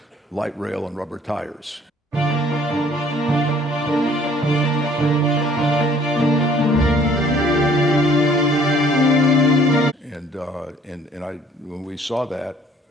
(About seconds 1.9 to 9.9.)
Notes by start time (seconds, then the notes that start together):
2.13 D3 D4 F4 D5
2.31 A#3 D4 A#4
2.52 D4 F4 D5
2.71 D3 A#3 D4 A#4
2.91 D4 F4 D5
3.12 A#3 D4 A#4
3.29 D3 D4 F4 D5
3.49 A#3 D4 A#4
3.68 D4 F4 D5
3.86 D3 A#3 D4 A#4
4.06 D4 F4 D5
4.25 A#3 D4 A#4
4.43 D3 D4 F4 D5
4.64 A#3 D4 A#4
4.83 D4 F4 D5
5.02 D3 A#3 D4 A#4
5.21 D4 F4 D5
5.41 A#3 D4 A#4
5.59 D3 D4 F4 D5
5.80 A#3 D4 A#4
5.99 D4 F4 D5
6.16 D3 A#3
6.20 D4 A#4
6.40 D4 F4 D5
6.58 D3 A3 A#3 D4 A#4
6.64 F3
6.69 F4
6.73 A#4
6.78 D2 D3 A#3 A#4 D5 F5
7.00 A4
7.20 G4
7.38 F4
7.94 D4 F4
8.52 D4 G4
8.93 C4
9.11 F4
9.70 A#3 A#4
9.88 A4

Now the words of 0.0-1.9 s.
light rail and rubber tires.